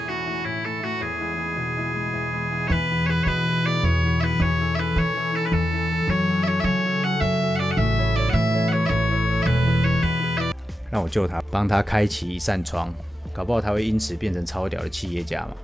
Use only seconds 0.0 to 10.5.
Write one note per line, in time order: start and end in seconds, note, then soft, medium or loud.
0.00 0.48 E2 medium
0.00 1.20 B3 soft
0.08 0.26 A3 soft
0.08 0.27 C#4 soft
0.08 0.27 E4 soft
0.08 0.45 F#4 medium
0.26 0.64 A3 soft
0.26 0.65 C#4 soft
0.26 0.65 E4 medium
0.44 1.05 A2 medium
0.44 0.65 E4 medium
0.65 0.82 A3 soft
0.65 0.82 C#4 soft
0.65 0.83 E4 medium
0.65 0.84 A4 medium
0.82 1.26 A3 soft
0.82 3.73 C#4 soft
0.82 1.20 E4 soft
0.82 1.02 F#4 medium
1.00 2.12 E2 medium
1.00 2.68 G#4 medium
1.20 1.36 G#3 soft
1.20 1.37 B3 soft
1.20 1.38 E4 soft
1.37 1.76 G#3 soft
1.37 1.77 B3 soft
1.37 1.78 E4 medium
1.56 2.75 B2 medium
1.77 1.93 G#3 soft
1.77 1.94 B3 soft
1.77 1.95 E4 medium
1.94 2.32 G#3 soft
1.94 2.33 B3 soft
1.94 2.33 E4 soft
2.13 2.75 E2 medium
2.33 2.50 G#3 soft
2.33 2.51 B3 soft
2.33 2.51 E4 soft
2.51 2.75 G#3 soft
2.51 2.90 B3 soft
2.51 2.91 E4 soft
2.68 3.19 E2 loud
2.68 3.31 E3 medium
2.68 2.72 C#5 medium
2.72 3.06 B4 medium
2.91 3.08 B3 soft
2.91 3.08 E4 soft
2.91 3.09 G#4 soft
3.06 3.47 B3 medium
3.06 3.47 E4 soft
3.06 3.48 G#4 medium
3.06 3.23 B4 medium
3.06 3.10 C#5 medium
3.23 4.44 B2 medium
3.23 3.76 E3 medium
3.23 3.28 C#5 loud
3.28 3.66 B4 loud
3.47 3.65 B3 soft
3.47 3.66 E4 soft
3.47 3.66 G#4 medium
3.65 4.04 B3 medium
3.65 4.05 E4 medium
3.65 4.06 G#4 medium
3.65 3.84 D5 medium
3.83 4.33 E2 medium
3.83 4.40 E3 medium
3.83 4.20 C#5 loud
4.05 4.22 B3 medium
4.05 4.23 E4 soft
4.05 4.23 G#4 medium
4.20 7.33 B3 soft
4.20 4.60 E4 soft
4.20 4.67 G#4 soft
4.20 4.42 B4 medium
4.20 4.24 E5 medium
4.40 4.89 E2 loud
4.40 4.95 E3 medium
4.40 4.75 C#5 loud
4.60 4.78 C#4 soft
4.60 4.78 E4 soft
4.60 4.78 A4 medium
4.75 5.16 C#4 soft
4.75 5.16 E4 soft
4.75 5.17 A4 medium
4.75 4.79 E5 medium
4.79 4.98 B4 medium
4.96 5.51 E3 medium
4.96 5.45 E3 medium
4.96 5.36 C#5 loud
5.16 5.33 C#4 medium
5.16 5.33 E4 medium
5.16 5.34 A4 medium
5.33 5.71 C#4 medium
5.33 5.73 E4 medium
5.33 5.76 A4 medium
5.33 5.45 A4 medium
5.45 5.53 B4 medium
5.52 6.01 E2 loud
5.52 6.13 E3 medium
5.52 6.10 A4 loud
5.71 5.91 C#4 medium
5.71 5.91 E4 soft
5.76 5.91 A4 medium
5.91 6.28 C#4 soft
5.91 7.98 E4 soft
5.91 6.30 A4 medium
6.08 6.57 F#2 loud
6.08 6.70 F#3 medium
6.08 6.43 C#5 loud
6.29 6.46 C#4 soft
6.29 6.47 F#4 soft
6.29 6.47 A4 medium
6.43 6.85 C#4 medium
6.43 6.86 F#4 medium
6.43 6.48 E5 medium
6.48 6.86 A4 medium
6.48 6.60 C#5 medium
6.60 7.14 F#3 medium
6.60 6.64 E5 loud
6.64 7.83 C#3 medium
6.64 7.04 C#5 loud
6.85 7.04 C#4 soft
6.85 7.04 F#4 soft
6.85 7.05 A4 medium
7.04 7.42 C#4 medium
7.04 7.43 F#4 soft
7.04 7.43 A4 medium
7.04 7.20 F#5 loud
7.20 7.70 F#2 medium
7.20 7.83 F#3 medium
7.20 7.56 E5 loud
7.42 7.60 C#4 medium
7.42 7.61 F#4 soft
7.42 7.61 A4 medium
7.56 7.71 D5 medium
7.56 7.59 F#5 medium
7.61 10.50 C#4 soft
7.61 10.05 F#4 soft
7.61 7.98 A4 medium
7.71 7.78 F#5 medium
7.77 8.27 A1 loud
7.77 8.90 A3 medium
7.77 8.16 E5 loud
7.98 8.16 E4 medium
7.98 8.16 A4 soft
7.98 8.17 C#5 medium
8.16 8.53 E4 soft
8.16 8.54 A4 soft
8.16 8.54 C#5 soft
8.16 8.30 D5 medium
8.30 8.83 A2 loud
8.30 8.34 F#5 medium
8.34 9.46 E3 medium
8.34 8.68 E5 medium
8.54 8.72 E4 medium
8.54 8.72 A4 soft
8.54 8.73 C#5 medium
8.68 8.72 F#5 medium
8.72 9.11 E4 medium
8.72 9.11 A4 medium
8.72 8.86 C#5 medium
8.72 9.12 C#5 medium
8.86 9.39 A1 loud
8.86 9.43 C#5 loud
8.86 8.89 E5 loud
8.90 9.73 A3 medium
9.11 9.28 E4 medium
9.11 9.29 A4 soft
9.11 9.29 C#5 medium
9.29 9.66 E4 soft
9.29 9.73 A4 soft
9.29 10.52 C#5 soft
9.43 9.95 E1 loud
9.43 9.84 B4 medium
9.43 9.46 E5 medium
9.47 10.08 E3 medium
9.67 9.84 E4 soft
9.67 9.85 G#4 soft
9.67 9.85 B4 medium
9.84 10.22 E4 medium
9.84 10.23 G#4 medium
9.84 10.23 B4 medium
9.84 10.03 C#5 loud
10.02 10.52 E2 loud
10.02 10.52 B2 medium
10.02 10.37 B4 loud
10.22 10.39 E4 soft
10.22 10.40 G#4 soft
10.22 10.40 B4 medium
10.37 10.52 E4 medium
10.37 10.52 G#4 soft
10.37 10.52 B4 medium
10.37 10.52 D5 loud
10.37 10.41 E5 loud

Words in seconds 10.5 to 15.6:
让我救他，帮他开启一扇窗。搞不好他会因此变成超屌的企业家嘛？